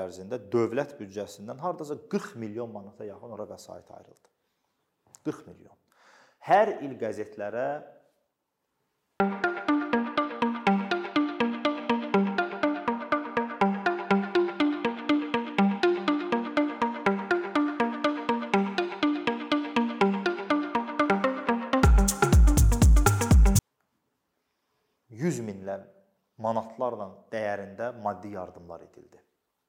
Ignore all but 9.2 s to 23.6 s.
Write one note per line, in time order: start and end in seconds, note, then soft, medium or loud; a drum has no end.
9.44 9.53 F4 medium
9.68 9.78 D4 medium
9.93 10.02 A#3 medium
10.18 10.23 D4 medium
10.42 10.51 A#3 medium
10.67 10.76 G3 loud
10.91 11.01 F4 medium
11.16 11.26 D4 medium
11.40 11.50 A#3 medium
11.65 11.71 D4 medium
11.89 11.99 A#3 medium
12.14 12.23 G3 medium
12.38 12.48 F4 medium
12.63 12.73 D4 medium
12.88 12.97 A#3 medium
13.12 13.18 D4 medium
13.37 13.46 A#3 medium
13.61 13.71 G3 loud
13.86 13.96 F4 medium
14.11 14.20 G3 loud
14.35 14.45 F4 medium
14.60 14.70 D4 medium
14.85 14.94 A#3 medium
15.09 15.15 D4 medium
15.34 15.43 A#3 medium
15.58 15.68 G3 medium
15.83 15.93 F4 medium
16.08 16.17 D4 medium
16.32 16.41 A#3 medium
16.57 16.62 D4 medium
16.82 16.91 A#3 medium
17.06 17.15 G3 loud
17.31 17.40 F4 medium
17.55 17.65 D4 medium
17.80 17.89 A#3 medium
18.04 18.10 D4 medium
18.29 18.38 A#3 medium
18.54 18.63 G3 loud
18.78 18.88 F4 medium
19.03 19.12 D4 medium
19.27 19.36 A#3 medium
19.52 19.57 D4 medium
19.76 19.86 A#3 medium
20.01 20.10 G3 loud
20.26 20.35 F4 medium
20.50 20.60 D4 medium
20.75 20.84 A#3 medium
20.99 21.05 D4 medium
21.10 21.18 G3 medium
21.24 21.33 C4 medium
21.49 21.54 A#3 medium
21.73 21.79 C4 medium
21.83 22.52 G1 loud
21.83 kick loud
21.83 cross-stick medium
21.83 mid tom soft
21.83 shaker soft
21.98 22.07 G3 loud
21.98 shaker soft
22.08 shaker medium
22.22 22.32 F4 medium
22.22 cross-stick medium
22.22 mid tom soft
22.22 shaker soft
22.33 kick loud
22.33 shaker medium
22.47 22.57 D4 medium
22.47 shaker soft
22.57 23.13 D1 medium
22.57 kick medium
22.57 mid tom medium
22.57 shaker medium
22.72 22.81 A#3 medium
22.72 shaker soft
22.82 kick loud
22.82 mid tom soft
22.82 shaker soft
22.96 23.02 D4 medium
22.96 shaker soft
23.06 cross-stick medium
23.06 mid tom medium
23.06 shaker medium
23.21 23.59 G1 medium
23.21 23.30 A#3 medium
23.21 shaker soft
23.31 kick loud
23.31 shaker soft
23.45 23.55 G3 loud
23.45 shaker soft
23.55 mid tom medium
23.55 shaker medium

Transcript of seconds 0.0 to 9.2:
ərzində dövlət büdcəsindən hardasa 40 milyon manata yaxın ora vəsait ayrıldı. 40 milyon. Hər il qəzetlərə